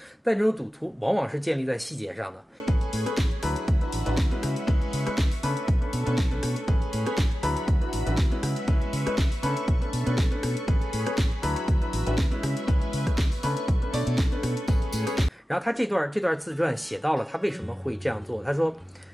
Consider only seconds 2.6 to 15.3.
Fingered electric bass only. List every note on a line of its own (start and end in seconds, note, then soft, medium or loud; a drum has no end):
2.68 2.79 A1 loud
2.93 3.04 A2 medium
3.18 3.29 A1 loud
3.43 3.54 D2 medium
3.68 3.79 D2 medium
3.93 4.04 A1 medium
4.07 4.16 A1 medium
4.18 4.29 D2 medium
4.44 4.54 C#3 medium
4.68 4.79 C#2 loud
4.93 5.04 C#3 medium
5.07 muted fingered electric bass stroke soft
5.18 5.29 C#2 loud
5.43 5.54 C#3 medium
5.68 5.79 B1 medium
5.93 6.04 B2 medium
6.07 6.16 B2 medium
6.18 6.38 B1 loud
6.43 6.54 B2 medium
6.68 6.79 A1 loud
6.93 7.04 A2 medium
7.18 7.29 A1 loud
7.43 7.54 D2 medium
7.68 7.79 D2 medium
7.93 8.04 A1 medium
8.07 8.16 A1 loud
8.18 8.29 D2 medium
8.43 8.54 C#3 medium
8.68 8.79 C#2 loud
8.93 9.04 C#3 medium
9.06 muted fingered electric bass stroke soft
9.18 9.29 C#2 loud
9.43 9.54 C#3 medium
9.68 9.79 B1 medium
9.93 10.04 B2 medium
10.07 10.16 B2 medium
10.18 10.29 B1 medium
10.43 10.54 B2 medium
10.68 10.79 A1 loud
10.93 11.04 A2 medium
11.18 11.29 A1 loud
11.43 11.54 D2 medium
11.68 11.79 D2 medium
11.93 12.04 A1 medium
12.07 12.16 A1 medium
12.18 12.29 D2 medium
12.43 12.54 C#3 medium
12.68 12.79 C#2 loud
12.93 13.04 C#3 medium
13.07 muted fingered electric bass stroke soft
13.18 13.29 C#2 loud
13.44 13.54 C#3 medium
13.68 13.79 B1 medium
13.93 14.04 B2 medium
14.07 14.16 B2 medium
14.18 14.29 B1 medium
14.43 14.54 B2 medium
14.68 14.79 A1 loud
14.93 15.04 A2 medium
15.18 15.29 A1 loud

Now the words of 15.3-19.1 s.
然后他这段这段自传写到了他为什么会这样做，他说。